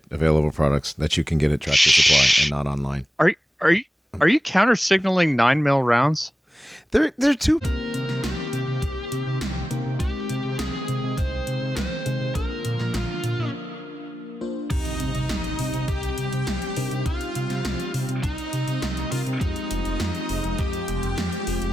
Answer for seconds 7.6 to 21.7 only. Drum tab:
CC |----------------|----------------|----------------|x---------------|
HH |x-x-x-x-x-x-x-x-|x-x-x-x-x-x-x-x-|x-x-x-x---------|xxxxxxoxxxxxxxox|
SD |---oo-------o---|----o-------o---|---oo-----------|----o-------o---|
BD |o-------o-------|o-------o-------|o---------------|o-------o-------|

CC |----------------|----------------|
HH |xxxxxxoxxxxxxxox|xxxxxxoxxxxxxxox|
SD |---oo-------o---|----o-------o---|
BD |o-------o-------|o-------o-------|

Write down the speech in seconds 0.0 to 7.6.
available products that you can get at tractor supply and not online. are are you are you counter signaling nine mil rounds? They're they're too